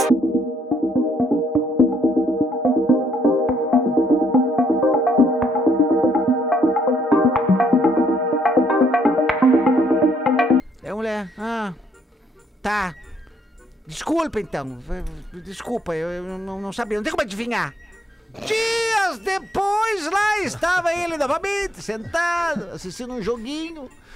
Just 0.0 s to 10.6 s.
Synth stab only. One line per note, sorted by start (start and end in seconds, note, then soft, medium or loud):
0.96 1.06 D#4 medium
0.96 1.06 G4 medium
0.96 1.06 C5 medium
2.89 2.95 D#4 medium
2.89 2.95 G4 medium
2.89 2.95 C5 medium
3.24 3.36 D#4 medium
3.24 3.36 G4 medium
3.24 3.36 C5 medium
4.83 4.93 D#4 medium
4.83 4.93 G4 medium
4.83 4.93 C5 medium
7.12 7.23 D#4 medium
7.12 7.23 G4 medium
7.12 7.23 C5 loud
8.70 8.80 D#4 medium
8.70 8.80 G4 medium
8.70 8.80 C5 medium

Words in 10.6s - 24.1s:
É mulher. Ah, tá. Desculpa então. Desculpa, eu, eu não, não sabia, não tem como adivinhar. Dias depois, lá estava ele novamente, sentado, assistindo um joguinho.